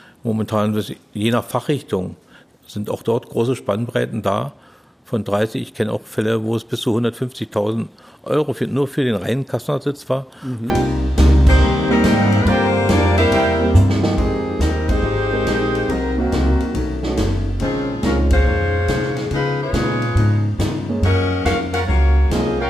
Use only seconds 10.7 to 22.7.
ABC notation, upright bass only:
X:1
M:4/4
L:1/8
Q:"Swing" 1/4=140
K:Fm
V:1 name="Upright bass" clef=bass
C,,2 D,,2 E,,2 A,,2 | G,,2 F,,2 =E,,2 G,,2 | F,,2 E,,2 A,,,2 B,,,2 | C,,2 D,, z =B,,,2 ^F,,,2 |
B,,,2 D,,2 F,,2 C,2 | D,2 B,,2 A,,2 G,,2 | _G,,2 F,,2 D,,2 C,,2 |]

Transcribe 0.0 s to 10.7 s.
momentan, je nach Fachrichtung, sind auch dort große Spannbreiten da, von 30, ich kenne auch Fälle, wo es bis zu 150.000 Euro für, nur für den reinen Kassenersatz war, mhm.